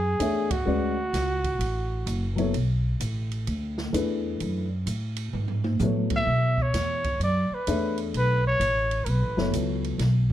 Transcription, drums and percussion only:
0.20 hi-hat pedal soft
0.20 ride medium
0.51 kick medium
0.51 ride medium
1.14 snare soft
1.14 hi-hat pedal medium
1.14 ride medium
1.44 kick soft
1.44 ride soft
1.61 ride medium
2.07 hi-hat pedal medium
2.07 ride medium
2.38 ride soft
2.54 ride medium
3.00 hi-hat pedal medium
3.00 ride medium
3.32 ride soft
3.47 ride medium
3.78 snare soft
3.94 hi-hat pedal medium
3.94 ride medium
4.40 ride soft
4.87 hi-hat pedal medium
4.87 ride medium
5.16 ride medium
5.33 floor tom soft
5.48 floor tom soft
5.64 high tom medium
5.79 hi-hat pedal soft
5.79 mid tom medium
6.10 kick medium
6.10 ride medium
6.58 kick soft
6.74 snare soft
6.74 hi-hat pedal medium
6.74 ride medium
7.04 kick medium
7.04 ride soft
7.21 ride soft
7.67 hi-hat pedal soft
7.67 ride medium
7.98 ride soft
8.14 ride medium
8.61 hi-hat pedal medium
8.61 ride medium
8.91 ride soft
9.06 ride medium
9.38 snare soft
9.53 hi-hat pedal medium
9.53 ride medium
9.84 ride soft
9.99 snare soft
9.99 ride medium

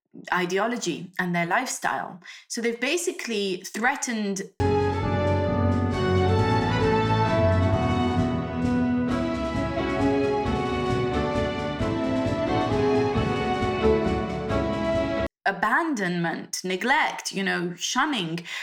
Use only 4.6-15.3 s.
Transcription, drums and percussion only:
4.81 snare medium
4.92 snare medium
5.03 concert bass drum medium
5.26 snare medium
5.48 concert bass drum medium
5.71 snare medium
5.92 concert bass drum medium
5.92 snare medium
6.16 snare medium
6.27 snare medium
6.38 concert bass drum medium
6.38 snare medium
6.38 crash soft
6.49 snare medium
6.60 snare medium
6.82 concert bass drum medium
6.82 snare medium
7.04 snare medium
7.27 concert bass drum medium
7.27 snare medium
7.50 snare medium
7.61 snare medium
7.72 concert bass drum medium
7.72 snare medium
8.18 concert bass drum medium
8.18 snare medium
8.64 concert bass drum medium
8.64 snare medium
9.11 concert bass drum medium
9.11 snare medium
9.11 crash medium
9.33 snare medium
9.44 snare medium
9.55 concert bass drum medium
9.55 snare medium
9.88 snare medium
10.00 concert bass drum medium
10.00 snare medium
10.22 snare medium
10.45 concert bass drum medium
10.45 snare medium
10.89 concert bass drum medium
10.89 snare medium
11.13 snare medium
11.34 concert bass drum medium
11.34 snare medium
11.58 snare medium
11.80 concert bass drum medium
11.80 snare medium
12.03 snare soft
12.15 snare medium
12.26 concert bass drum medium
12.26 snare medium
12.60 snare medium
12.71 concert bass drum medium
12.71 snare medium
12.94 snare medium
13.16 concert bass drum medium
13.16 snare medium
13.61 concert bass drum medium
13.61 snare medium
13.84 snare medium
14.06 concert bass drum medium
14.06 snare medium
14.28 snare medium
14.50 concert bass drum medium
14.50 snare medium
14.50 crash soft
14.72 snare medium
14.83 snare medium
14.94 concert bass drum medium
14.94 snare medium

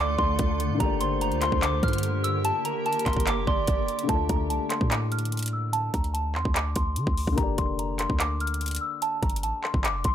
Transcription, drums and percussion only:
0.19 kick loud
0.39 kick loud
0.39 closed hi-hat medium
0.60 closed hi-hat medium
0.80 kick loud
0.80 closed hi-hat medium
1.01 closed hi-hat medium
1.21 closed hi-hat medium
1.32 closed hi-hat soft
1.42 clap medium
1.42 closed hi-hat medium
1.52 kick medium
1.62 clap loud
1.62 closed hi-hat medium
1.83 kick loud
1.83 closed hi-hat medium
1.88 closed hi-hat medium
1.93 closed hi-hat medium
1.98 closed hi-hat medium
2.03 closed hi-hat medium
2.24 closed hi-hat medium
2.45 closed hi-hat medium
2.65 closed hi-hat medium
2.86 closed hi-hat soft
2.93 closed hi-hat medium
2.99 closed hi-hat medium
3.06 kick medium
3.06 clap medium
3.06 closed hi-hat soft
3.13 kick medium
3.13 closed hi-hat medium
3.20 closed hi-hat medium
3.27 clap loud
3.27 closed hi-hat medium
3.47 kick loud
3.67 kick loud
3.67 closed hi-hat medium
3.88 closed hi-hat medium
3.99 closed hi-hat medium
4.09 kick loud
4.09 closed hi-hat medium
4.29 kick loud
4.29 closed hi-hat medium
4.50 closed hi-hat medium
4.70 clap medium
4.70 closed hi-hat medium
4.81 kick medium
4.91 clap loud
4.91 closed hi-hat medium
5.12 closed hi-hat soft
5.19 closed hi-hat medium
5.25 closed hi-hat medium
5.32 closed hi-hat medium
5.37 closed hi-hat medium
5.39 closed hi-hat medium
5.43 closed hi-hat medium
5.46 closed hi-hat medium
5.48 closed hi-hat medium
5.73 closed hi-hat medium
5.94 kick medium
5.94 closed hi-hat medium
6.04 closed hi-hat soft
6.15 closed hi-hat medium
6.35 clap medium
6.45 kick medium
6.55 clap loud
6.55 closed hi-hat medium
6.76 kick loud
6.76 closed hi-hat medium
6.96 closed hi-hat medium
7.07 kick loud
7.17 open hi-hat medium
7.27 kick medium
7.38 kick loud
7.38 closed hi-hat medium
7.58 kick loud
7.58 closed hi-hat medium
7.79 closed hi-hat medium
7.99 clap medium
7.99 closed hi-hat medium
8.10 kick medium
8.20 clap loud
8.20 closed hi-hat medium
8.40 closed hi-hat soft
8.47 closed hi-hat medium
8.54 closed hi-hat medium
8.61 closed hi-hat medium
8.66 closed hi-hat medium
8.68 closed hi-hat medium
8.71 closed hi-hat medium
8.75 closed hi-hat medium
8.76 closed hi-hat medium
9.02 closed hi-hat medium
9.23 kick loud
9.23 closed hi-hat soft
9.29 closed hi-hat medium
9.36 closed hi-hat medium
9.43 closed hi-hat medium
9.64 clap medium
9.74 kick medium
9.84 clap loud
9.84 closed hi-hat medium
10.04 kick medium
10.04 closed hi-hat medium

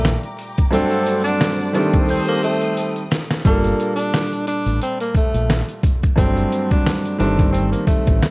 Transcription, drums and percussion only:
0.04 cross-stick medium
0.04 snare loud
0.04 closed hi-hat medium
0.23 closed hi-hat soft
0.38 closed hi-hat medium
0.58 kick medium
0.58 closed hi-hat soft
0.73 closed hi-hat loud
0.91 closed hi-hat soft
1.07 closed hi-hat medium
1.26 closed hi-hat medium
1.41 cross-stick medium
1.41 snare loud
1.41 closed hi-hat loud
1.60 closed hi-hat soft
1.75 closed hi-hat medium
1.94 kick loud
1.94 closed hi-hat medium
2.09 closed hi-hat medium
2.28 closed hi-hat soft
2.43 closed hi-hat medium
2.62 closed hi-hat medium
2.77 closed hi-hat medium
2.96 closed hi-hat soft
3.11 snare loud
3.11 closed hi-hat medium
3.31 snare loud
3.31 closed hi-hat soft
3.45 kick loud
3.45 closed hi-hat loud
3.64 closed hi-hat soft
3.80 closed hi-hat medium
3.99 closed hi-hat medium
4.14 cross-stick medium
4.14 snare loud
4.14 closed hi-hat loud
4.33 closed hi-hat soft
4.47 closed hi-hat medium
4.66 closed hi-hat medium
4.82 closed hi-hat medium
5.00 closed hi-hat medium
5.15 kick medium
5.15 closed hi-hat medium
5.35 closed hi-hat soft
5.50 cross-stick medium
5.50 snare loud
5.50 closed hi-hat medium
5.69 closed hi-hat soft
5.83 kick loud
5.83 closed hi-hat medium
6.03 kick medium
6.03 closed hi-hat soft
6.18 kick loud
6.18 closed hi-hat loud
6.37 closed hi-hat medium
6.52 closed hi-hat medium
6.71 kick loud
6.71 closed hi-hat medium
6.87 cross-stick medium
6.87 snare loud
6.87 closed hi-hat loud
7.05 closed hi-hat soft
7.20 closed hi-hat medium
7.39 kick loud
7.39 closed hi-hat medium
7.54 closed hi-hat medium
7.73 closed hi-hat medium
7.87 kick medium
7.87 closed hi-hat medium
8.07 kick loud
8.07 closed hi-hat soft
8.23 cross-stick medium
8.23 snare loud
8.23 closed hi-hat medium

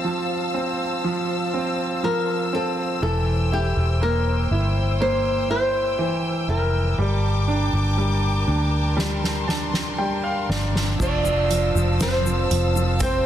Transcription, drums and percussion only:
8.98 snare soft
9.24 snare soft
9.49 snare medium
9.74 snare soft
10.50 snare medium
10.76 snare medium
11.00 kick loud
11.00 crash medium
11.00 shaker medium
11.25 shaker soft
11.51 closed hi-hat medium
11.51 shaker medium
11.76 shaker soft
12.01 snare loud
12.01 closed hi-hat medium
12.01 shaker medium
12.26 shaker soft
12.51 closed hi-hat medium
12.76 shaker soft
13.00 kick medium
13.00 closed hi-hat medium
13.00 shaker medium

